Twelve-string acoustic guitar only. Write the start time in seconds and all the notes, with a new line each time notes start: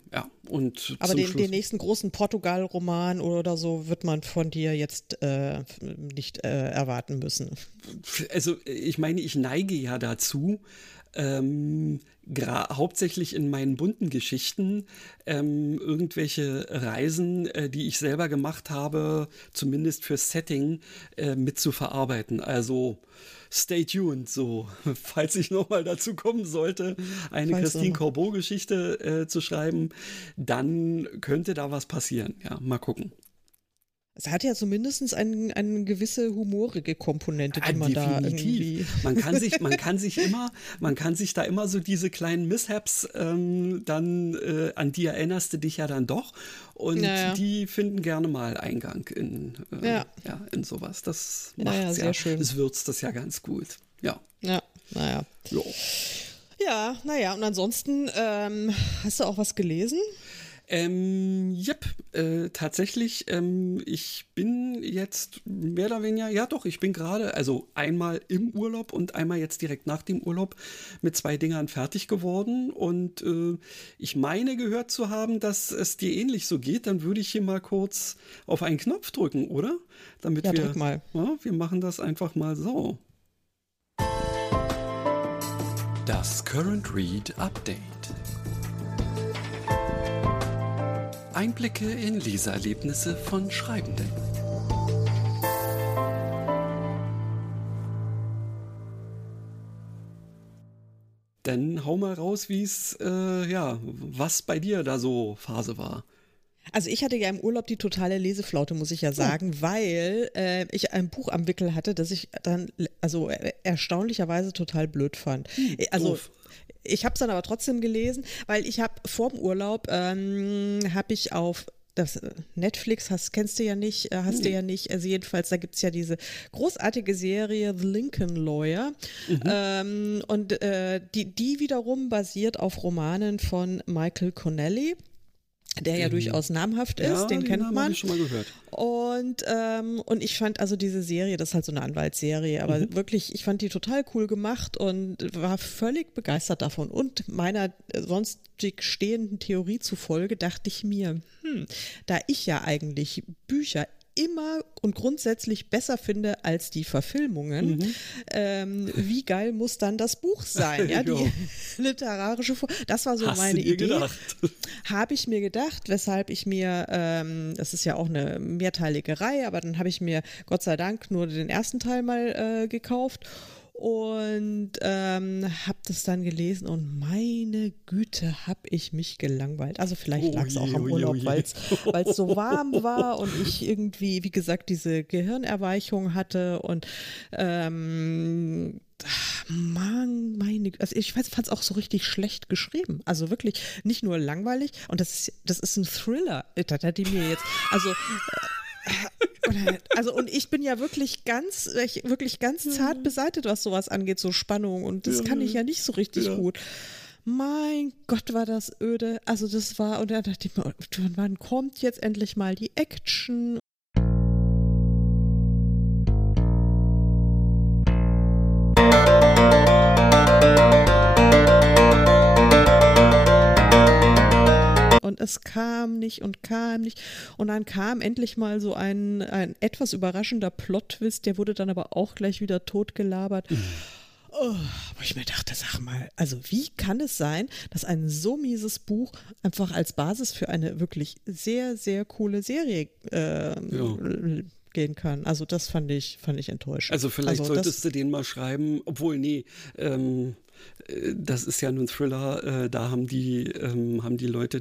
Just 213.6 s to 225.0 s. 218.77 A#2
218.92 D3
219.06 F3
219.21 D3
219.36 A#2
219.51 D3
219.67 F3
219.97 A#2
220.12 D3
220.27 F3
220.41 D3
220.57 A#2
220.72 D3
220.87 F3
221.17 A#2
221.32 D3
221.47 F3
221.62 D3
221.76 A#2
221.91 D3
222.06 F3
222.36 A#2
222.51 D3
222.66 F3
222.81 D3
222.96 A#2
223.11 D3
223.26 F3
223.57 G#2
223.72 A#2
223.87 D#3
224.02 A#2
224.16 G#2
224.31 A#2
224.46 D#3
224.76 G#2
224.91 A#2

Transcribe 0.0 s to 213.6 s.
Ja, und Aber den, den, nächsten großen Portugal-Roman oder so wird man von dir jetzt äh, nicht äh, erwarten müssen. Also ich meine, ich neige ja dazu, ähm, hauptsächlich in meinen bunten Geschichten ähm, irgendwelche Reisen, äh, die ich selber gemacht habe, zumindest fürs Setting, äh, mit zu verarbeiten. Also stay tuned, so, falls ich nochmal dazu kommen sollte, eine falls Christine Corbeau-Geschichte äh, zu schreiben, dann könnte da was passieren. Ja, mal gucken. Es hat ja zumindest eine, eine gewisse humorige Komponente, die ja, man definitiv. da irgendwie. Man kann sich, man kann sich immer, man kann sich da immer so diese kleinen Mishaps ähm, dann, äh, an die erinnerst du dich ja dann doch. Und naja. die finden gerne mal Eingang in, äh, ja. ja. in sowas. Das macht naja, sehr ja, schön. Das würzt das ja ganz gut. Ja. Ja, naja. Jo. Ja, naja, und ansonsten ähm, hast du auch was gelesen? Ähm, yep, äh, tatsächlich, ähm, ich bin jetzt mehr oder weniger, ja doch, ich bin gerade, also einmal im Urlaub und einmal jetzt direkt nach dem Urlaub mit zwei Dingern fertig geworden und äh, ich meine gehört zu haben, dass es dir ähnlich so geht, dann würde ich hier mal kurz auf einen Knopf drücken, oder? Damit ja, wir, drück mal. Ja, wir machen das einfach mal so. Das Current Read Update. Einblicke in Leseerlebnisse von Schreibenden. Dann hau mal raus, wie es, äh, ja, was bei dir da so Phase war. Also ich hatte ja im Urlaub die totale Leseflaute, muss ich ja sagen, oh. weil äh, ich ein Buch am Wickel hatte, das ich dann also äh, erstaunlicherweise total blöd fand. Hm, also doof ich habe es dann aber trotzdem gelesen, weil ich habe vor dem Urlaub ähm, habe ich auf das äh, Netflix hast, kennst du ja nicht, äh, hast mhm. du ja nicht. Also jedenfalls, da gibt's ja diese großartige Serie The Lincoln Lawyer. Mhm. Ähm, und äh, die, die wiederum basiert auf Romanen von Michael Connelly. Der ja durchaus namhaft ist, ja, den, den kennt Namen man. ich schon mal gehört. Und, ähm, und ich fand also diese Serie, das ist halt so eine Anwaltsserie, aber Mhm. wirklich, ich fand die total cool gemacht und war völlig begeistert davon. Und meiner äh, sonstig stehenden Theorie zufolge dachte ich mir, hm, da ich ja eigentlich Bücher immer und grundsätzlich besser finde als die Verfilmungen. Mhm. Ähm, wie geil muss dann das Buch sein? Ja, die Ja. literarische Vor Das war so Hast meine Idee. Habe ich mir gedacht, weshalb ich mir, ähm, das ist ja auch eine mehrteilige Reihe, aber dann habe ich mir Gott sei Dank nur den ersten Teil mal äh, gekauft und ähm, habe das dann gelesen und meine Güte, habe ich mich gelangweilt. Also vielleicht lag es auch am Oje, Urlaub, oje. weil es so warm war und ich irgendwie, wie gesagt, diese Gehirnerweichung hatte und ähm, Mann, meine, also ich fand es auch so richtig schlecht geschrieben. Also wirklich nicht nur langweilig und das ist, das ist ein Thriller. Das hat die mir jetzt, also äh, also und ich bin ja wirklich ganz, ich, wirklich ganz zart beseitet, was sowas angeht, so Spannung und das kann ich ja nicht so richtig Ja. gut. Mein Gott, war das öde. Also das war, und dann dachte ich mir, wann kommt jetzt endlich mal die Action?